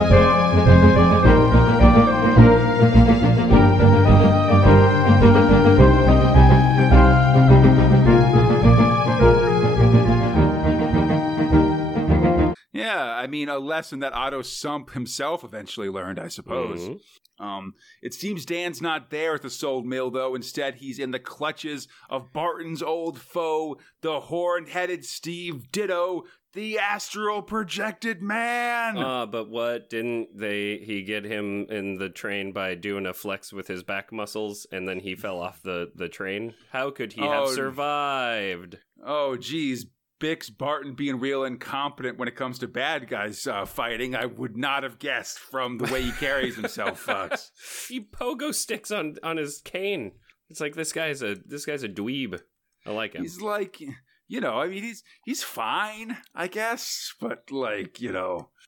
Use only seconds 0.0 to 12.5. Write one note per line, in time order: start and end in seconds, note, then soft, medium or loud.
0.00 0.38 G#3 soft
0.00 0.94 C4 soft
0.00 0.66 C5 medium
0.00 0.10 D#5 medium
0.00 1.20 G#5 medium
0.00 0.13 D#6 medium
0.10 0.16 F1 medium
0.10 0.16 F2 medium
0.10 1.26 F3 medium
0.10 0.30 G#3 medium
0.10 0.16 G#3 medium
0.10 0.18 G#3 medium
0.10 0.30 C4 medium
0.10 0.30 C5 medium
0.10 0.47 D5 medium
0.10 0.48 D6 medium
0.39 1.26 G#3 medium
0.53 0.59 F2 medium
0.53 0.59 G#3 medium
0.53 0.61 G#3 medium
0.66 0.73 F1 medium
0.66 0.73 F2 medium
0.66 0.73 G#3 medium
0.66 0.93 C5 medium
0.66 1.26 C5 medium
0.66 0.99 C6 medium
0.81 0.88 F2 medium
0.81 0.87 G#3 medium
0.81 0.89 G#3 medium
0.95 1.01 F1 medium
0.95 1.02 F2 soft
0.95 1.02 G#3 medium
0.95 1.26 C4 medium
0.95 1.03 C4 medium
0.95 1.08 D5 medium
0.95 1.27 D6 medium
1.10 1.16 F2 medium
1.10 1.16 G#3 medium
1.23 1.30 A#1 medium
1.23 2.35 A#2 medium
1.23 1.30 A#2 medium
1.23 1.43 G3 medium
1.23 1.31 G3 medium
1.23 1.30 A#3 medium
1.23 1.44 D#4 medium
1.23 1.45 A#4 medium
1.23 1.36 C5 medium
1.23 2.35 G5 medium
1.23 1.56 C6 medium
1.50 1.58 A#1 medium
1.50 1.58 A#2 medium
1.50 2.64 A#3 medium
1.50 1.59 A#3 soft
1.50 1.59 D#4 medium
1.50 1.81 A#4 medium
1.55 1.82 A#5 medium
1.67 1.72 A#2 medium
1.67 1.72 A#3 medium
1.67 1.73 A#3 soft
1.79 1.87 A#1 medium
1.79 1.87 A#2 medium
1.79 1.87 G3 medium
1.79 1.87 A#3 medium
1.79 2.39 D#4 medium
1.79 2.09 D5 medium
1.79 2.12 D6 medium
1.94 2.01 A#2 medium
1.94 2.00 A#3 soft
1.94 2.01 A#3 medium
2.07 2.39 G3 medium
2.07 2.39 C5 medium
2.07 2.39 C6 medium
2.23 2.29 A#2 medium
2.23 2.28 A#3 medium
2.23 2.29 A#3 soft
2.36 2.43 A#1 medium
2.36 3.53 A#2 medium
2.36 2.43 A#2 medium
2.36 2.57 F3 medium
2.36 2.42 A#3 medium
2.36 2.44 A#3 medium
2.36 2.57 D4 medium
2.36 2.94 A#4 medium
2.36 2.58 A#4 medium
2.36 3.51 F5 medium
2.36 2.94 A#5 medium
2.65 5.79 A#3 medium
2.79 2.86 A#2 medium
2.79 2.85 A#3 medium
2.79 2.86 A#3 medium
2.92 3.00 A#1 medium
2.92 3.00 A#2 medium
2.92 2.98 A#3 medium
2.92 3.00 A#3 medium
2.92 5.80 F4 medium
3.07 3.15 A#2 medium
3.07 3.13 A#3 medium
3.07 3.15 A#3 medium
3.22 3.28 A#1 medium
3.22 3.28 A#2 medium
3.22 3.53 F3 medium
3.22 3.29 A#3 medium
3.22 3.28 D4 medium
3.37 3.43 A#2 medium
3.37 3.42 A#3 medium
3.37 3.43 A#3 medium
3.50 3.57 G1 medium
3.50 4.62 G2 medium
3.50 3.57 G2 medium
3.50 3.56 G3 medium
3.50 3.70 G3 medium
3.50 3.57 A#3 medium
3.50 3.71 D4 medium
3.50 3.63 G4 medium
3.50 3.71 A#4 medium
3.50 8.02 G5 medium
3.50 3.77 G5 medium
3.78 3.85 G1 medium
3.78 3.86 G2 medium
3.78 4.92 D3 soft
3.78 3.86 A#3 medium
3.78 3.85 D4 soft
3.78 4.07 A#4 medium
3.78 4.06 A#5 medium
3.92 4.00 G2 medium
3.92 3.98 A#3 medium
3.92 3.99 A#3 medium
4.05 4.14 G1 medium
4.05 4.14 G2 medium
4.05 4.12 G3 medium
4.05 4.13 A#3 medium
4.05 4.50 D#5 loud
4.05 4.52 D#6 medium
4.19 4.28 G2 medium
4.19 4.25 A#3 medium
4.19 4.28 A#3 medium
4.35 5.48 G3 medium
4.49 4.57 G2 medium
4.49 4.55 A#3 medium
4.49 4.56 A#3 medium
4.49 4.65 D5 medium
4.49 4.64 D6 medium
4.63 4.70 G1 medium
4.63 5.79 G2 medium
4.63 4.70 G2 medium
4.63 4.69 G3 medium
4.63 4.85 G3 medium
4.63 4.71 A#3 medium
4.63 4.85 D4 medium
4.63 4.85 A#4 medium
4.63 5.20 C5 medium
4.63 5.20 C6 medium
4.93 5.80 D3 medium
5.05 5.13 G2 medium
5.05 5.11 A#3 medium
5.05 5.13 A#3 medium
5.21 5.27 G1 medium
5.21 5.27 G2 medium
5.21 5.26 G3 medium
5.21 5.27 A#3 loud
5.21 5.80 D4 medium
5.21 5.77 A#4 medium
5.21 5.76 A#5 medium
5.35 5.42 G2 medium
5.35 5.40 A#3 medium
5.35 5.41 A#3 medium
5.49 5.55 G1 medium
5.49 5.55 G2 medium
5.49 6.62 G3 medium
5.49 5.56 A#3 medium
5.49 5.55 D4 medium
5.64 5.70 G2 medium
5.64 5.70 A#3 medium
5.78 5.84 C2 medium
5.78 5.83 C3 medium
5.78 6.90 C3 medium
5.78 5.84 G3 medium
5.78 5.98 G3 medium
5.78 5.84 G3 medium
5.78 5.98 D#4 medium
5.78 5.98 C5 medium
5.78 6.10 C5 medium
5.78 6.05 C6 medium
6.06 6.12 C2 medium
6.06 6.12 C3 medium
6.06 6.13 G3 soft
6.06 7.19 C4 medium
6.06 6.14 D#4 medium
6.06 6.34 D#5 medium
6.06 6.14 D#6 medium
6.21 6.26 C3 soft
6.21 6.27 G3 soft
6.21 6.28 C4 medium
6.34 6.41 C2 medium
6.34 6.40 C3 medium
6.34 6.41 G3 medium
6.34 7.48 D#4 medium
6.34 6.80 G#5 medium
6.34 6.79 G#6 medium
6.49 6.55 C3 medium
6.49 6.56 G3 medium
6.49 6.54 C4 soft
6.63 7.77 G3 medium
6.77 6.82 C3 soft
6.77 6.83 G3 soft
6.77 6.84 C4 medium
6.77 6.91 G5 medium
6.77 6.92 G6 medium
6.91 6.97 C2 medium
6.91 8.08 C3 medium
6.91 6.97 C3 medium
6.91 6.97 G3 medium
6.91 7.11 G3 medium
6.91 6.97 G3 medium
6.91 7.11 D#4 medium
6.91 7.12 C5 medium
6.91 7.51 F5 medium
6.91 7.51 F6 medium
7.20 8.08 C4 soft
7.34 7.41 C3 medium
7.34 7.40 G3 medium
7.34 7.40 C4 soft
7.49 7.55 C2 medium
7.49 7.55 C3 medium
7.49 7.55 G3 medium
7.49 8.05 D#4 medium
7.49 8.07 D#5 medium
7.63 7.69 C3 medium
7.63 7.69 G3 soft
7.63 7.69 C4 medium
7.77 7.83 C2 soft
7.77 7.83 C3 soft
7.77 7.82 G3 medium
7.77 7.83 D#4 medium
7.91 7.98 C3 soft
7.91 7.97 G3 medium
7.91 7.98 C4 medium
8.06 8.11 A#1 medium
8.06 8.12 A#2 medium
8.06 9.19 A#2 medium
8.06 8.26 G#3 medium
8.06 8.12 A#3 medium
8.06 8.13 A#3 medium
8.06 8.18 F4 medium
8.06 8.26 F4 medium
8.06 8.26 A#4 medium
8.06 8.37 F5 medium
8.06 10.32 G#5 medium
8.33 8.41 A#1 soft
8.33 8.40 A#2 soft
8.33 9.47 F3 soft
8.33 8.40 A#3 soft
8.33 8.41 F4 soft
8.33 8.64 G#4 medium
8.33 8.66 G#5 medium
8.49 8.55 A#2 soft
8.49 8.55 A#3 soft
8.49 8.54 D4 soft
8.63 8.69 A#1 medium
8.63 8.69 A#2 medium
8.63 8.69 A#3 medium
8.63 9.76 F4 soft
8.63 9.05 D5 medium
8.63 9.05 D6 medium
8.78 8.83 A#2 soft
8.78 8.83 A#3 soft
8.78 8.83 D4 soft
8.92 10.06 A#3 soft
9.06 9.12 A#2 soft
9.06 9.12 A#3 soft
9.06 9.12 D4 soft
9.06 9.21 C5 medium
9.06 9.20 C6 medium
9.19 9.27 A#1 medium
9.19 10.37 A#2 soft
9.19 9.26 A#2 medium
9.19 9.41 G#3 medium
9.19 9.26 A#3 medium
9.19 9.27 A#3 medium
9.19 9.41 F4 medium
9.19 9.49 A#4 medium
9.19 9.40 A#4 medium
9.19 9.48 A#5 medium
9.48 10.37 F3 soft
9.48 9.76 G#4 medium
9.48 9.77 G#5 soft
9.63 9.68 A#2 soft
9.63 9.70 A#3 soft
9.63 9.70 D4 soft
9.76 9.83 A#1 medium
9.76 9.84 A#2 medium
9.76 9.84 A#3 medium
9.76 9.85 A#3 medium
9.76 10.06 G4 medium
9.76 9.85 G5 soft
9.93 9.98 A#2 soft
9.93 9.99 A#3 soft
9.93 10.00 D4 soft
10.05 10.12 A#1 soft
10.05 10.12 A#2 soft
10.05 10.63 A#3 soft
10.05 10.13 A#3 soft
10.05 10.36 F4 medium
10.05 10.14 F4 soft
10.05 10.35 F5 medium
10.21 10.27 A#2 soft
10.21 10.27 A#3 soft
10.21 10.28 D4 soft
10.34 10.41 D#2 soft
10.34 11.49 D#3 soft
10.34 10.41 D#3 soft
10.34 10.55 G3 soft
10.34 10.43 G3 medium
10.34 10.42 A#3 medium
10.34 12.37 D#4 medium
10.34 10.56 D#4 soft
10.34 10.55 A#4 soft
10.34 12.05 D#5 medium
10.34 12.46 G5 soft
10.64 10.70 D#2 soft
10.64 10.70 D#3 soft
10.64 11.79 A#3 soft
10.64 10.72 A#3 soft
10.64 10.72 D#4 soft
10.79 10.84 D#3 soft
10.79 10.85 A#3 soft
10.79 10.86 A#3 soft
10.92 10.98 D#2 soft
10.92 10.99 D#3 medium
10.92 11.00 G3 soft
10.92 11.00 A#3 soft
10.92 12.07 G4 soft
11.09 11.15 D#3 soft
11.09 11.14 A#3 soft
11.22 12.36 D#4 soft
11.37 11.43 D#3 soft
11.37 11.43 A#3 soft
11.37 11.44 A#3 soft
11.50 11.56 D#2 soft
11.50 12.55 D#3 soft
11.50 11.57 D#3 soft
11.50 11.57 G3 soft
11.50 11.71 G3 soft
11.50 11.57 A#3 soft
11.50 11.71 D#4 soft
11.50 11.70 A#4 soft
11.80 12.55 A#3 soft
11.94 12.01 D#3 soft
11.94 12.00 A#3 soft
12.08 12.14 D#2 soft
12.08 12.14 D#3 medium
12.08 12.55 F3 medium
12.08 12.14 G3 soft
12.08 12.15 A#3 soft
12.08 12.55 F4 soft
12.08 12.55 G4 soft
12.08 12.55 F5 soft
12.22 12.29 D#3 soft
12.22 12.28 A#3 soft
12.37 12.43 D#2 soft
12.37 12.43 D#3 soft
12.37 12.43 A#3 soft
12.37 12.55 D#4 soft
12.37 12.43 D#4 soft
12.51 12.55 A#3 soft